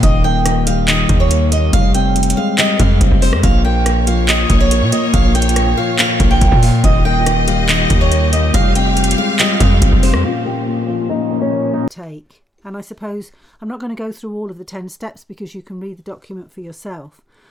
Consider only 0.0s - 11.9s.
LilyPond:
<<
  \new Staff \with { instrumentName = "Steel-string acoustic guitar" } { \time 4/4 \key bes \dorian \tempo 4 = 141 ees''8 g''4 f''8 ees''8. des''8. ees''8 | f''8 g''4 f''8 ees''8 f''4 c''8 | f''8 g''4 f''8 ees''8. des''8. ees''8 | f''8 g''4 f''8 f''8. g''8. f''8 |
ees''8 g''4 f''8 ees''8. des''8. ees''8 | f''8 g''4 f''8 ees''8 f''4 c''8 | f'8 g'4 f'8 ees'8. des'8. ees'8 | }
  \new Staff \with { instrumentName = "String section" } { \time 4/4 \key bes \dorian r1 | r1 | <bes f' des''>1~ | <bes f' des''>1 |
<g' ees''>1 | <f' f''>1 | <bes, f des'>1 | }
  \new Staff \with { instrumentName = "Felt piano" } { \time 4/4 \key bes \dorian ees8 bes8 ees8 g8 ees8 bes8 bes8 bes8 | g8 c'8 g8 aes8 g8 c'8 c'8 c'8 | bes,8 bes8 bes,8 f8 bes,8 bes8 bes8 bes8 | bes,8 bes8 bes,8 f8 bes,8 bes8 bes8 bes8 |
ees8 bes8 ees8 g8 ees8 bes8 bes8 bes8 | g8 c'8 g8 aes8 g8 c'8 c'8 c'8 | bes,8 bes8 bes,8 f8 bes,8 bes8 bes8 bes8 | }
  \new Staff \with { instrumentName = "808-style bass" } { \clef bass \time 4/4 \key bes \dorian ees,,2~ ees,,8 ees,4. | f,,4. r4 f,8 f,,16 f,,8 f,16 | bes,,2~ bes,,8 bes,,8. bes,16 r8 | bes,,4. r4 bes,,8 bes,,16 bes,8. |
ees,,2~ ees,,8 ees,4. | f,,4. r4 f,8 f,,16 f,,8 f,16 | r1 | }
  \new DrumStaff \with { instrumentName = "Drums" } \drummode { \time 4/4 <hh bd>4 <hh ss>8 hh8 <hc hh>8 <hh bd>8 hh8 hh8 | <hh bd>8 hh8 \tuplet 3/2 { hh16 hh16 hh16 r16 r16 r16 } <hc hh>8 <hh bd>8 <hh bd>16 bd16 hho16 ss16 | <hh bd>4 <hh ss>8 hh8 <hc hh>8 <hh bd>8 hh8 hh8 | \tuplet 3/2 { <hh bd>16 r16 r16 hh16 hh16 hh16 } <hh ss>4 <hc hh>8 <hh bd>8 <hh bd>16 bd16 hho8 |
<hh bd>4 <hh ss>8 hh8 <hc hh>8 <hh bd>8 hh8 hh8 | <hh bd>8 hh8 \tuplet 3/2 { hh16 hh16 hh16 r16 r16 r16 } <hc hh>8 <hh bd>8 <hh bd>16 bd16 hho16 ss16 | r4 r4 r4 r4 | }
>>